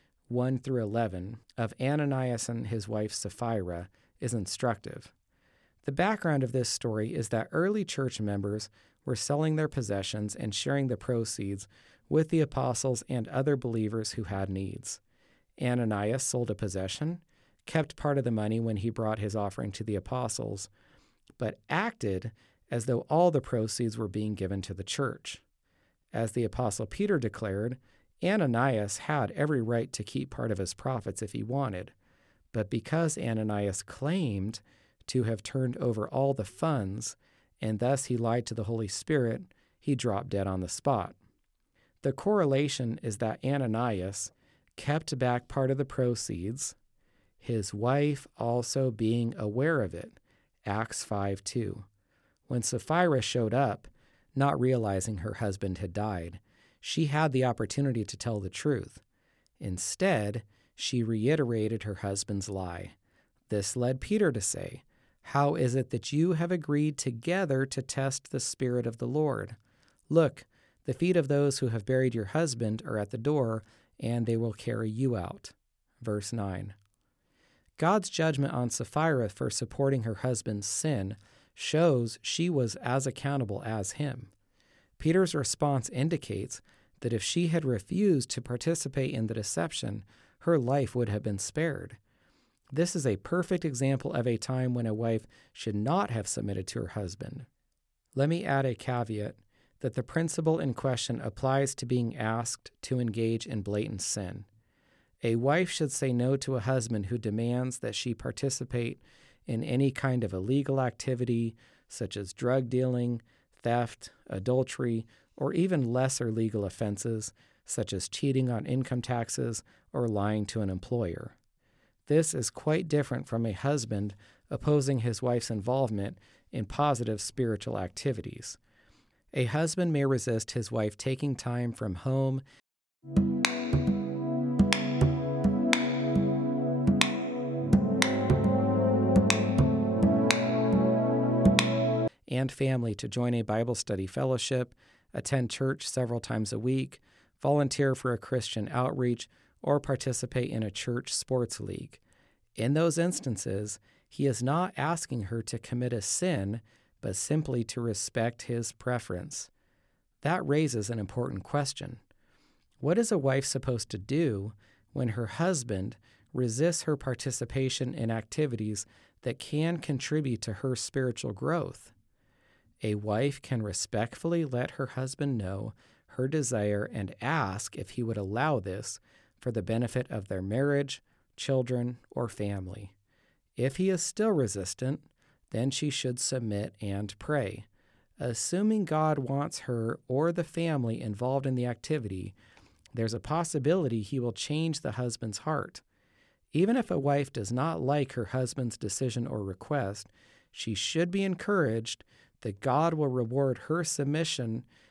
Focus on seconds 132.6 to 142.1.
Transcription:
133.02 137.55 C#3 medium
133.02 137.55 B3 medium
133.02 137.55 E4 medium
133.16 high conga medium
133.45 finger snap medium
133.73 low conga medium
133.87 high conga medium
134.59 high conga medium
134.73 finger snap medium
135.01 low conga medium
135.44 high conga medium
135.73 finger snap medium
136.15 high conga medium
136.87 high conga medium
137.01 finger snap medium
137.59 139.85 G#2 medium
137.59 139.85 F#3 medium
137.59 142.08 A3 medium
137.59 139.85 C4 medium
137.73 high conga medium
138.02 finger snap medium
138.30 low conga medium
138.44 high conga medium
139.16 high conga medium
139.30 finger snap medium
139.58 low conga medium
139.87 142.08 B2 medium
139.87 142.08 C#4 medium
139.87 142.08 E4 medium
140.03 high conga medium
140.31 finger snap medium
140.73 high conga medium
141.45 high conga medium
141.59 finger snap medium

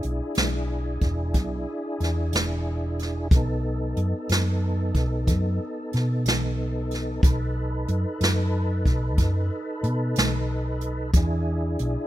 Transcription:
0.00 3.28 D4 medium
0.00 3.28 E4 medium
0.00 3.28 G#4 medium
0.00 closed hi-hat medium
0.04 0.19 B1 medium
0.35 0.99 B1 medium
0.35 snare medium
0.35 closed hi-hat medium
1.01 1.34 E1 medium
1.01 kick medium
1.01 closed hi-hat soft
1.34 1.65 B1 medium
1.34 kick medium
1.34 closed hi-hat medium
2.00 2.31 E2 medium
2.00 snare soft
2.00 closed hi-hat soft
2.33 3.27 E1 medium
2.33 snare loud
2.33 closed hi-hat medium
2.99 snare soft
2.99 closed hi-hat soft
3.31 3.93 B1 medium
3.31 7.21 A4 medium
3.31 kick loud
3.31 closed hi-hat medium
3.35 7.22 B3 medium
3.35 7.22 D#4 medium
3.97 4.12 F#2 medium
3.97 closed hi-hat medium
4.29 4.91 F#2 medium
4.29 snare medium
4.29 closed hi-hat medium
4.94 5.29 B1 medium
4.94 kick medium
4.94 closed hi-hat medium
5.27 5.58 F#2 medium
5.27 kick medium
5.27 closed hi-hat medium
5.93 6.24 B2 medium
5.93 snare soft
5.93 closed hi-hat medium
6.26 7.20 B1 medium
6.26 snare loud
6.26 closed hi-hat medium
6.91 snare soft
6.91 closed hi-hat soft
7.23 7.85 B1 medium
7.23 11.11 D#4 medium
7.23 11.11 A4 medium
7.23 11.11 B4 medium
7.23 kick loud
7.23 closed hi-hat medium
7.88 8.04 F#2 medium
7.88 closed hi-hat medium
8.21 8.82 F#2 medium
8.21 snare medium
8.21 closed hi-hat medium
8.86 9.19 B1 medium
8.86 kick medium
8.86 closed hi-hat soft
9.18 9.49 F#2 medium
9.18 kick medium
9.18 closed hi-hat medium
9.83 10.14 B2 medium
9.83 closed hi-hat medium
10.16 11.11 B1 medium
10.16 snare loud
10.16 closed hi-hat medium
10.81 closed hi-hat medium
11.13 11.75 E2 medium
11.13 12.06 D4 medium
11.13 12.06 G#4 medium
11.13 kick loud
11.13 closed hi-hat medium
11.17 12.06 E4 medium
11.79 11.95 B1 medium
11.79 closed hi-hat medium

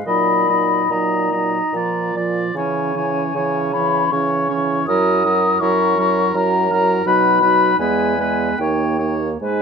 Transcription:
0.06 0.81 A#2 soft
0.06 0.48 F#3 soft
0.06 0.48 D#4 soft
0.06 0.48 D#5 soft
0.06 0.92 B5 soft
0.49 0.90 F#3 soft
0.49 0.90 D#4 soft
0.49 0.90 D#5 soft
0.90 1.56 A#2 soft
0.90 1.32 F#3 soft
0.90 1.32 D#4 soft
0.90 1.31 D#5 soft
0.90 2.15 A#5 soft
1.32 1.62 F#3 soft
1.32 1.74 D#4 soft
1.32 1.73 D#5 soft
1.73 2.46 A#2 soft
1.73 2.14 F3 soft
1.73 2.16 F4 soft
1.73 2.16 D5 soft
2.15 2.54 F3 soft
2.15 2.56 F4 soft
2.15 2.56 D5 soft
2.55 3.25 C#3 soft
2.55 2.94 E3 soft
2.55 2.94 C#4 soft
2.55 2.95 C#5 soft
2.55 3.74 G#5 soft
2.95 3.34 E3 soft
2.95 3.34 C#4 soft
2.95 3.35 C#5 soft
3.35 4.03 C#3 soft
3.35 3.73 E3 soft
3.35 3.73 C#4 soft
3.35 3.73 C#5 soft
3.73 4.12 E3 soft
3.73 4.12 C#4 soft
3.73 4.12 C#5 soft
3.73 4.13 B5 soft
4.11 4.80 C#3 soft
4.11 4.50 E3 soft
4.11 4.49 C#4 soft
4.11 4.49 C#5 soft
4.11 4.86 C#6 soft
4.49 4.88 E3 soft
4.49 4.87 C#4 soft
4.49 4.87 C#5 soft
4.86 5.53 F#2 soft
4.86 5.25 F#3 soft
4.86 5.24 E4 soft
4.86 5.24 A#4 soft
4.86 5.61 D#6 medium
5.25 5.61 F#3 soft
5.25 5.61 E4 soft
5.25 5.60 A#4 soft
5.60 6.26 F#2 soft
5.60 5.97 F#3 soft
5.60 5.97 E4 soft
5.60 5.97 A#4 soft
5.60 6.36 C#6 medium
5.98 6.34 F#3 soft
5.98 6.34 E4 soft
5.98 6.35 A#4 soft
6.34 6.98 F#2 soft
6.34 6.70 F#3 soft
6.34 6.70 E4 soft
6.34 6.71 A#4 soft
6.34 7.05 A#5 medium
6.71 7.05 F#3 soft
6.71 7.05 E4 soft
6.71 7.06 A#4 soft
7.06 7.71 B2 medium
7.06 7.41 F#3 soft
7.06 7.41 D#4 soft
7.06 7.40 B4 soft
7.06 7.78 B5 medium
7.41 7.79 F#3 soft
7.41 7.80 D#4 soft
7.41 7.79 B4 soft
7.78 8.50 E2 soft
7.78 8.18 G#3 soft
7.78 8.18 B3 soft
7.78 8.18 B4 soft
7.78 8.59 G#5 medium
8.19 8.57 G#3 soft
8.19 8.58 B3 soft
8.19 8.59 B4 soft
8.58 9.32 D#2 soft
8.58 8.99 A#3 soft
8.58 8.99 D#4 soft
8.58 8.99 C#5 soft
8.58 9.12 G5 soft
8.99 9.41 A#3 soft
8.99 9.29 D#4 soft
8.99 9.30 C#5 soft
9.41 9.61 G#2 soft
9.41 9.61 G#3 soft
9.41 9.61 D#4 soft
9.41 9.61 B4 soft
9.41 9.61 G#5 soft

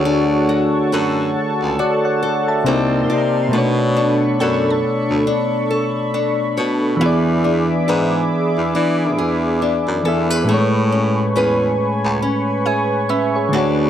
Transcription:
0.00 0.79 D2 loud
0.00 2.60 D3 medium
0.00 2.62 A3 medium
0.00 2.63 F#4 medium
0.00 2.67 G#4 medium
0.00 2.63 A4 medium
0.00 1.78 C#5 medium
0.00 2.63 F#5 medium
0.00 3.49 A5 loud
0.00 2.63 C#6 medium
0.05 2.66 D4 medium
0.49 0.91 F#4 medium
0.92 1.31 F#2 loud
0.92 1.78 F#4 medium
0.92 2.21 A4 medium
0.92 2.77 C#5 medium
1.61 1.78 C#2 medium
1.79 2.76 F#4 medium
1.79 2.04 A4 medium
1.79 2.03 D5 medium
2.05 2.46 C#5 medium
2.05 2.46 F#5 medium
2.23 2.76 A4 medium
2.48 2.90 E5 medium
2.48 2.89 A5 medium
2.64 3.12 C2 medium
2.64 3.52 C3 medium
2.64 3.53 A#3 medium
2.64 3.53 C4 medium
2.64 2.74 D4 medium
2.64 3.52 D#4 medium
2.64 3.52 A#4 medium
2.64 3.52 C6 medium
2.69 3.54 D5 medium
2.74 3.57 D#4 medium
3.10 3.49 C3 loud
3.10 4.41 D5 medium
3.49 6.95 B2 medium
3.49 6.96 A3 medium
3.53 4.31 B2 loud
3.53 7.03 B3 medium
3.53 6.98 D4 medium
3.53 6.98 A4 medium
3.53 10.45 B5 medium
3.53 6.98 C#6 medium
3.58 6.99 C#5 medium
3.97 4.40 D4 medium
4.40 4.79 F#2 loud
4.40 5.27 D4 medium
4.40 5.69 A4 medium
4.40 6.56 C#5 medium
4.40 6.36 F#5 medium
4.70 6.56 A5 medium
5.09 5.25 D2 medium
5.27 6.14 D4 medium
5.71 7.11 A4 medium
6.14 7.44 D4 medium
6.57 7.03 B2 loud
6.57 7.11 C#5 medium
6.97 9.99 E3 medium
6.97 10.01 B3 medium
6.97 10.45 D6 medium
7.01 7.79 E2 loud
7.01 10.51 E3 medium
7.01 10.45 G#4 medium
7.01 10.02 G#4 medium
7.01 10.45 E5 medium
7.01 8.96 E5 medium
7.06 10.04 D5 medium
7.44 7.87 D4 medium
7.88 8.27 G#2 loud
7.88 8.74 D4 medium
7.88 9.18 G#4 medium
7.88 10.05 B4 medium
8.57 8.73 E2 medium
8.75 9.20 E3 loud
8.75 9.61 D4 medium
9.18 9.80 E2 loud
9.18 11.36 G#4 medium
9.62 10.59 D4 medium
9.88 10.07 F#2 medium
10.04 10.51 E2 loud
10.04 10.48 E3 medium
10.04 10.49 B3 medium
10.04 10.49 G#4 medium
10.04 10.30 A4 medium
10.04 10.88 G#5 medium
10.08 10.50 E5 medium
10.30 10.59 B4 medium
10.36 11.16 B5 medium
10.45 13.47 A2 medium
10.45 13.49 G#3 medium
10.45 13.53 A3 medium
10.49 11.27 A2 loud
10.49 13.90 B4 medium
10.49 12.63 B4 medium
10.49 13.50 G#5 medium
10.49 13.50 B5 medium
10.49 13.90 C#6 medium
10.54 12.65 C#5 medium
10.92 11.35 C#4 medium
11.36 11.75 E2 medium
11.36 12.22 C#4 medium
11.36 12.65 G#4 medium
11.36 13.64 B4 medium
12.05 12.21 C#2 loud
12.22 13.09 C#4 medium
12.66 13.63 G#4 medium
12.66 13.08 C#5 medium
12.66 13.90 E5 medium
12.66 13.08 G#5 medium
13.09 13.90 C#4 medium
13.09 13.34 B4 medium
13.09 13.34 E5 medium
13.09 13.90 B5 medium
13.35 13.77 G#4 medium
13.35 13.57 C#5 medium
13.49 13.90 D3 medium
13.49 13.90 A3 medium
13.53 13.90 D2 loud
13.53 13.90 D4 medium
13.53 13.90 F#4 medium
13.53 13.90 F#5 medium
13.53 13.90 A5 medium
13.58 13.90 C#5 medium

